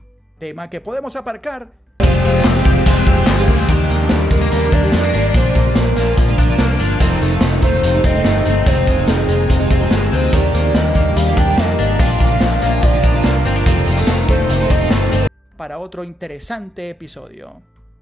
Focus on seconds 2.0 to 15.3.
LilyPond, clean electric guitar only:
\new Staff \with { instrumentName = "Clean electric guitar" } { \time 4/4 \key ees \major \tempo 4 = 144 <f aes c' g'>8 aes8 c'8 g'8 aes8 c'8 aes8 bes16 c'16 | <ees d'>8 bes8 g8 aes16 bes16 g8 d'8 aes16 bes16 d'8 | <bes, d'>8 bes8 f8 bes8 f8 d'8 bes8 d'8 | <f, c'>8 a8 ees8 a8 c8 c'8 a8 c'8 |
<f, c'>8 aes8 ees8 aes8 c8 c'8 aes8 c'8 | ees8 bes8 g8 bes8 g8 d'8 bes8 d'8 | <bes, d'>8 bes8 f8 bes8 f8 d'8 bes8 c'16 d'16 | <f, c'>8 g16 a16 ees8 a8 c8 c'8 a8 c'8 | }